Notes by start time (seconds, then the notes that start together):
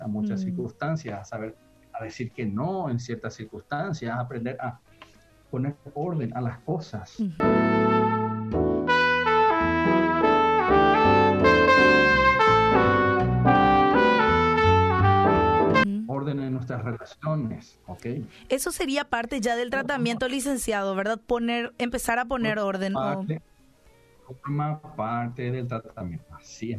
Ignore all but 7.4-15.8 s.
Already playing: A4
7.43 A2 F#3 B3 E4 A4
8.51 E2 E3 A3 D4 F#4
8.88 B4
9.26 A4
9.48 E4, muted upright bass stroke
9.60 E2
9.85 F#3 B3 E4 G#4
10.21 E3 A3 D4 G#4 A4
10.60 F#4
10.68 D2 E3 A3 D4 G4
10.95 A4
11.04 G2 D3 G3 C4 F#4
11.40 E2 E3 A3 D4 A4
11.44 C5
11.68 C5
11.76 D2 D3 G3 C4 F#4
12.11 C2
12.35 A4, muted upright bass stroke
12.47 A1
12.71 G3 C4 F#4 B4
12.76 F#4
12.83 G1
13.07 muted upright bass stroke
13.19 B1
13.44 D3 G3 C4 G4 F#5
13.55 C2
13.79 muted upright bass stroke
13.90 D2 G3 C4 F#4 B4
13.95 B4
14.19 A4
14.27 E2
14.56 A4
14.63 F#2
14.91 F#4
14.99 G2
15.03 G4
15.24 E3 A3 D4 G4 A4
15.35 E2
15.59 E3 A3 D4 G4
15.70 D2
15.74 C5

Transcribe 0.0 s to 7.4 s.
a muchas circunstancias, a saber a decir que no en ciertas circunstancias, a aprender a poner orden a las cosas,